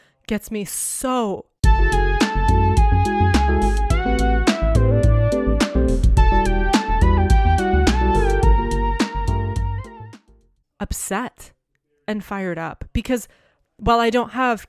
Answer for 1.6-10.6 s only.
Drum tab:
HH |x-x-x-x-x-x-x-ox|x-x-x-x-x-x-x-ox|x-x-x-x-x-x-x-ox|x-x-x-x-x-x-xxxx|
CP |----x-------x---|----x-------x---|----x-------x---|----x-------x---|
SD |----o-------o---|----o-------o---|----o-------o---|----o-------o---|
BD |o-----o-o-------|o-----o-o------o|o-----o-o-------|o-----o-o-------|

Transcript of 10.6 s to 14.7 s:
upset and fired up because while I don't have